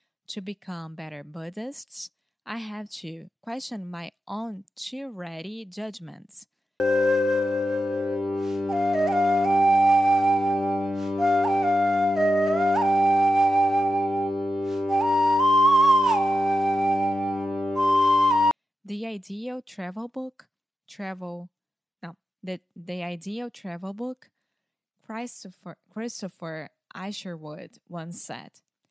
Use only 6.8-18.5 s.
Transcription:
Already playing: harmonium G2 G3, bansuri C5
8.69 bansuri F5 G5
8.94 bansuri D#5
9.08 bansuri G5
9.12 bansuri F5
9.45 bansuri G5
9.63 harmonium G2 G3
11.19 bansuri F5
11.44 bansuri G5 A#5
11.63 bansuri F5
12.16 bansuri D#5
12.48 bansuri F5
12.76 bansuri A#5
12.82 bansuri G5
14.90 bansuri G5
15.02 bansuri A#5
15.40 bansuri C6
16.15 bansuri G5
17.76 bansuri C6
18.31 bansuri A#5

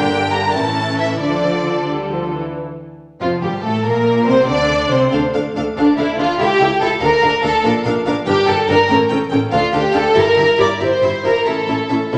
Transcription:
Already playing: double bass section G1, cello section G2, viola section D3 D4, violin section G4 A#4 G5
0.33 violin section A#5
0.54 double bass section A1, cello section A2, viola section E3 C#4, violin section E4 A4 A5
0.99 violin section E5
1.20 double bass section D2, cello section D3, viola section F3 D4, violin section D4 A4 D5
1.89 viola section G3
2.11 viola section F3
2.33 viola section E3
3.20 double bass section F1, cello section F2, viola section F3, violin section F4
3.41 double bass section G1, cello section G2, viola section G3, violin section G4
3.63 double bass section A1, cello section A2, viola section A3, violin section A4
3.84 double bass section A#1, cello section A#2, viola section A#3, violin section A#4
4.27 double bass section C2, cello section C3, viola section C4, violin section C5
4.47 double bass section D2, cello section D3, viola section D4, violin section D5
4.90 double bass section C2, cello section C3, viola section C4, violin section C5
5.12 cello section D2, double bass section D2, viola section D4 A4, violin section F5
5.33 cello section D2, double bass section D2, viola section D4 A4, violin section F5
5.55 cello section D2, double bass section D2, viola section D4 A4, violin section F5
5.76 cello section D2, double bass section D2, violin section D4 F5, viola section D4 A4
5.97 cello section D2, double bass section D2, viola section D4 A4, violin section E4 F5
6.18 cello section D2, double bass section D2, viola section D4 A4, violin section F4 F5
6.39 cello section C#2, double bass section C#2, viola section E4 A4, violin section G4 E5
6.60 double bass section C#2, cello section C#2, viola section E4 A4, violin section E5
6.80 double bass section C#2, cello section C#2, viola section E4 A4, violin section A4 E5
7.00 double bass section D2, cello section D2, viola section D4 A4, violin section A#4 F5
7.22 cello section D2, double bass section D2, viola section D4 A4, violin section F5
7.42 cello section D2, double bass section D2, viola section D4 A4, violin section A4 F5
7.64 double bass section A#1, cello section A#2, viola section D4 A#4, violin section F5
7.85 double bass section A#1, cello section A#2, viola section D4 A#4, violin section F5
8.05 double bass section A#1, cello section A#2, viola section D4 A#4, violin section F5
8.26 double bass section G1, cello section G2, viola section D4 A#4, violin section G4 G5
8.46 double bass section G1, cello section G2, viola section D4 A#4, violin section A4 G5
8.68 double bass section G1, cello section G2, viola section D4 A#4, violin section A#4 G5
8.88 double bass section A1, cello section A2, viola section C#4 A4, violin section G5
9.10 double bass section A1, cello section A2, viola section C#4 A4, violin section G5
9.31 double bass section A1, cello section A2, viola section C#4 A4, violin section G5
9.51 double bass section D2, cello section D2, viola section D4 A4, violin section F4 F5
9.72 double bass section D2, cello section D2, viola section D4 A4, violin section G4 F5
9.92 double bass section D2, cello section D2, viola section D4 A4, violin section A4 F5
10.14 double bass section G1, cello section G2, viola section E4 G4, violin section A#4 E5
10.37 double bass section G1, cello section G2, viola section E4 G4, violin section E5
10.58 double bass section G1, cello section G2, viola section E4 G4, violin section D5 E5
10.80 double bass section G1, cello section G2, viola section E4 G4, violin section C5 E5
11.02 double bass section G1, cello section G2, viola section E4 G4, violin section E5
11.24 double bass section G1, cello section G2, viola section E4 G4, violin section A#4 E5
11.45 double bass section A1, cello section A2, viola section C#4 E4, violin section A4 E5
11.68 double bass section A1, cello section A2, viola section C#4 E4, violin section E5
11.89 double bass section A1, cello section A2, viola section C#4 E4, violin section E5
12.12 double bass section A1, cello section C#3, viola section C#4 E4, violin section E5

